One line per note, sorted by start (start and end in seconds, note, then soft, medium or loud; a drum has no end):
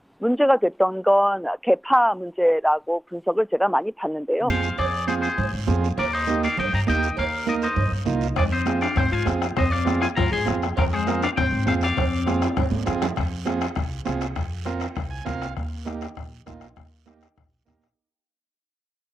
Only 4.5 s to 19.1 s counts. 4.50 4.72 F2 loud
4.50 4.69 C4 medium
4.50 4.69 F4 medium
4.50 4.69 G#4 medium
4.50 4.76 C5 medium
4.50 4.79 F5 loud
4.63 short guiro medium
4.78 5.26 F2 medium
4.78 5.07 G#4 medium
4.78 5.06 D5 medium
4.78 cowbell medium
4.78 high conga soft
4.78 long guiro medium
5.07 5.29 C4 medium
5.07 5.29 F4 medium
5.07 5.29 G#4 medium
5.07 5.14 G#4 medium
5.07 5.13 C5 medium
5.07 high conga medium
5.07 short guiro medium
5.22 5.51 G#4 medium
5.22 5.50 C5 medium
5.22 short guiro medium
5.38 5.50 G#2 medium
5.38 cowbell medium
5.38 high conga soft
5.38 low conga medium
5.38 long guiro medium
5.53 5.65 G#2 medium
5.67 5.92 F2 loud
5.67 5.88 C4 medium
5.67 5.88 F4 medium
5.67 5.89 G#4 medium
5.67 high conga medium
5.67 low conga medium
5.67 low timbale medium
5.67 short guiro medium
5.84 short guiro medium
5.98 6.46 D#2 loud
5.98 6.12 A#4 medium
5.98 6.14 D5 medium
5.98 cowbell loud
5.98 high conga soft
5.98 low conga medium
5.98 long guiro medium
6.13 6.41 C5 medium
6.13 6.42 D#5 loud
6.27 6.48 A#3 medium
6.27 6.48 D#4 medium
6.27 6.49 G4 medium
6.27 high conga medium
6.27 short guiro medium
6.44 6.57 D5 medium
6.44 6.59 F5 medium
6.44 short guiro medium
6.57 6.70 G2 loud
6.57 6.72 D#5 medium
6.57 6.73 G5 medium
6.57 cowbell medium
6.57 high conga soft
6.57 low conga medium
6.57 long guiro medium
6.73 6.85 G2 medium
6.73 6.79 G5 medium
6.73 6.80 A#5 loud
6.87 7.12 D#2 loud
6.87 7.08 A#3 medium
6.87 7.08 D#4 medium
6.87 7.08 G4 medium
6.87 7.16 D#5 medium
6.87 7.19 G5 loud
6.87 high conga medium
6.87 short guiro medium
7.03 short guiro medium
7.17 7.65 D#2 medium
7.17 7.46 A#4 medium
7.17 7.49 F5 loud
7.17 cowbell loud
7.17 high conga soft
7.17 long guiro medium
7.47 7.68 A#3 medium
7.47 7.68 D#4 medium
7.47 7.68 A#4 medium
7.47 7.54 A#4 medium
7.47 7.54 D#5 medium
7.47 high conga medium
7.47 short guiro medium
7.62 7.91 C5 medium
7.62 7.91 D#5 medium
7.62 short guiro medium
7.76 7.89 G2 medium
7.76 cowbell medium
7.76 high conga soft
7.76 low conga medium
7.76 long guiro medium
7.91 8.04 G2 medium
8.05 8.30 C2 loud
8.05 8.27 A#3 medium
8.05 8.28 D#4 medium
8.05 8.28 F4 medium
8.05 high conga medium
8.05 low conga medium
8.05 short guiro medium
8.21 short guiro medium
8.36 8.85 F2 medium
8.36 8.53 G#3 medium
8.36 8.43 G#4 medium
8.36 8.43 D5 medium
8.36 bombo low medium
8.36 bombo rim medium
8.36 cowbell loud
8.36 high conga soft
8.36 long guiro medium
8.52 8.82 C4 medium
8.52 8.80 C5 medium
8.52 8.81 D#5 medium
8.66 8.87 C4 medium
8.66 8.87 F4 medium
8.66 8.88 G#4 medium
8.66 bombo rim medium
8.66 high conga medium
8.66 short guiro medium
8.81 8.99 D4 medium
8.81 8.96 D5 medium
8.81 8.97 F5 medium
8.81 bombo rim medium
8.81 short guiro medium
8.96 9.09 G#2 medium
8.96 9.13 C4 medium
8.96 9.11 C5 medium
8.96 9.13 G5 loud
8.96 bombo low medium
8.96 bombo rim medium
8.96 cowbell medium
8.96 high conga soft
8.96 low conga medium
8.96 long guiro medium
9.12 9.24 G#2 medium
9.12 9.27 F4 medium
9.12 9.26 F5 medium
9.12 9.27 G#5 medium
9.25 9.50 F2 loud
9.25 9.47 C4 medium
9.25 9.47 F4 medium
9.25 9.47 G#4 medium
9.25 bombo rim medium
9.25 high conga medium
9.25 short guiro medium
9.42 bombo rim medium
9.42 short guiro medium
9.57 10.05 F2 loud
9.57 9.73 C4 medium
9.57 9.71 C5 medium
9.57 9.72 D#5 medium
9.57 bombo low medium
9.57 bombo rim medium
9.57 cowbell loud
9.57 high conga soft
9.57 long guiro medium
9.71 10.02 C4 medium
9.71 9.99 D5 medium
9.71 10.00 F5 medium
9.85 10.07 C4 medium
9.85 10.07 F4 medium
9.85 10.07 G#4 medium
9.85 bombo rim medium
9.85 high conga medium
9.85 short guiro medium
10.01 10.09 F4 medium
10.01 10.07 F5 medium
10.01 10.07 G#5 medium
10.01 bombo rim medium
10.01 short guiro medium
10.17 10.29 G#2 medium
10.17 10.31 F4 medium
10.17 10.31 F5 medium
10.17 10.30 A#5 loud
10.17 bombo low medium
10.17 bombo rim medium
10.17 cowbell medium
10.17 high conga soft
10.17 low conga medium
10.17 long guiro medium
10.31 10.44 G#2 medium
10.31 10.45 G#4 medium
10.31 10.46 G#5 medium
10.31 10.46 C6 medium
10.45 10.70 F2 loud
10.45 10.67 C4 medium
10.45 10.67 F4 medium
10.45 10.67 G#4 medium
10.45 bombo rim medium
10.45 high conga medium
10.45 short guiro medium
10.62 bombo rim medium
10.62 short guiro medium
10.77 11.25 F2 loud
10.77 10.94 F3 medium
10.77 10.82 F4 medium
10.77 10.84 A#4 medium
10.77 bombo low medium
10.77 bombo rim medium
10.77 cowbell loud
10.77 high conga soft
10.77 long guiro medium
10.93 11.22 G#3 medium
10.93 11.20 G#4 medium
10.93 11.22 C5 loud
11.06 11.27 C4 medium
11.06 11.27 F4 medium
11.06 11.27 A#4 medium
11.06 bombo rim medium
11.06 high conga medium
11.06 short guiro medium
11.22 11.29 D4 medium
11.22 11.28 D5 medium
11.22 11.29 F5 medium
11.22 bombo rim medium
11.22 short guiro medium
11.37 11.49 G#2 medium
11.37 11.64 C4 medium
11.37 11.65 C5 medium
11.37 11.64 G5 loud
11.37 bombo low medium
11.37 bombo rim medium
11.37 cowbell medium
11.37 high conga soft
11.37 low conga medium
11.37 long guiro medium
11.52 11.63 G#2 medium
11.66 11.90 F2 medium
11.66 11.87 C4 medium
11.66 11.74 C4 medium
11.66 11.87 F4 medium
11.66 11.87 G#4 medium
11.66 11.72 C5 medium
11.66 11.73 F5 medium
11.66 bombo rim medium
11.66 high conga medium
11.66 short guiro medium
11.81 12.83 C4 medium
11.81 12.83 D5 medium
11.81 12.83 F5 medium
11.81 bombo rim medium
11.81 short guiro medium
11.97 12.45 F2 loud
11.97 bombo low medium
11.97 bombo rim medium
11.97 cowbell loud
11.97 high conga soft
11.97 low conga medium
11.97 long guiro medium
12.26 12.47 C4 medium
12.26 12.47 F4 medium
12.26 12.47 G#4 medium
12.26 bombo rim medium
12.26 high conga medium
12.26 short guiro medium
12.42 bombo rim medium
12.42 high timbale medium
12.42 short guiro medium
12.56 12.68 G#2 medium
12.56 bombo low medium
12.56 bombo rim medium
12.56 cowbell medium
12.56 high conga soft
12.56 low conga medium
12.56 long guiro medium
12.71 12.83 G#2 medium
12.71 high conga medium
12.71 low timbale medium
12.86 13.10 F2 loud
12.86 13.07 C4 medium
12.86 13.07 F4 medium
12.86 13.07 G#4 medium
12.86 bombo rim medium
12.86 low conga medium
12.86 short guiro medium
13.02 bombo rim medium
13.02 low conga loud
13.02 low timbale medium
13.02 short guiro medium
13.16 13.65 F2 loud
13.16 bombo low medium
13.16 bombo rim medium
13.16 high timbale medium
13.16 long guiro medium
13.45 13.66 C4 medium
13.45 13.67 F4 medium
13.45 13.67 G#4 medium
13.45 bombo rim medium
13.45 high conga medium
13.45 high timbale medium
13.45 short guiro medium
13.61 bombo rim medium
13.61 high timbale medium
13.61 short guiro medium
13.75 14.00 C2 medium
13.75 bombo low medium
13.75 bombo rim medium
13.75 high conga soft
13.75 high timbale medium
13.75 long guiro medium
14.05 14.30 C2 medium
14.05 14.26 C4 medium
14.05 14.27 F4 medium
14.05 14.27 G#4 medium
14.05 bombo rim medium
14.05 high conga medium
14.05 high timbale medium
14.05 short guiro medium
14.21 bombo rim medium
14.21 high timbale medium
14.21 short guiro medium
14.36 14.84 F2 medium
14.36 bombo low medium
14.36 bombo rim medium
14.36 high conga soft
14.36 high timbale medium
14.36 long guiro medium
14.66 14.87 C4 medium
14.66 14.87 F4 medium
14.66 14.87 A#4 loud
14.66 bombo rim medium
14.66 high conga medium
14.66 high timbale medium
14.66 short guiro medium
14.80 bombo rim medium
14.80 high timbale medium
14.80 short guiro medium
14.96 15.20 C2 medium
14.96 bombo low medium
14.96 bombo rim medium
14.96 high conga soft
14.96 high timbale medium
14.96 long guiro medium
15.11 15.25 G#5 medium
15.25 15.51 C2 medium
15.25 15.47 C4 medium
15.25 15.47 F4 medium
15.25 15.47 A#4 medium
15.25 15.54 F5 medium
15.25 bombo low medium
15.25 bombo rim medium
15.25 high conga medium
15.25 high timbale medium
15.25 short guiro medium
15.42 bombo rim medium
15.42 high timbale medium
15.42 short guiro medium
15.57 16.05 D#2 medium
15.57 bombo low medium
15.57 bombo rim medium
15.57 high conga soft
15.57 long guiro medium
15.85 16.07 A#3 medium
15.85 16.07 D#4 medium
15.85 16.07 G4 medium
15.85 bombo rim medium
15.85 high conga medium
15.85 short guiro medium
16.01 bombo rim medium
16.01 short guiro medium
16.15 16.41 A#1 medium
16.15 bombo low medium
16.15 bombo rim medium
16.15 high conga soft
16.15 long guiro medium
16.46 16.71 A#1 medium
16.46 16.67 A#3 medium
16.46 16.67 D#4 medium
16.46 16.68 F4 medium
16.46 bombo low medium
16.46 bombo rim medium
16.46 high conga medium
16.46 short guiro medium
16.61 bombo rim medium
16.61 short guiro medium
16.76 17.25 D#2 medium
16.76 bombo low medium
16.76 bombo rim medium
16.76 high conga soft
16.76 long guiro medium
17.06 17.27 A#3 medium
17.06 17.27 D#4 medium
17.06 17.28 G4 medium
17.06 bombo rim medium
17.06 high conga medium
17.06 short guiro medium
17.21 bombo rim medium
17.21 short guiro medium
17.36 17.61 A#1 medium
17.36 bombo low medium
17.36 bombo rim medium
17.36 high conga soft
17.36 long guiro medium
17.65 17.91 A#1 medium
17.65 17.87 A#3 medium
17.65 17.87 D#4 medium
17.65 17.88 G4 medium
17.65 bombo low medium
17.65 bombo rim medium
17.65 high conga medium
17.65 short guiro medium
17.81 bombo rim medium
17.81 short guiro medium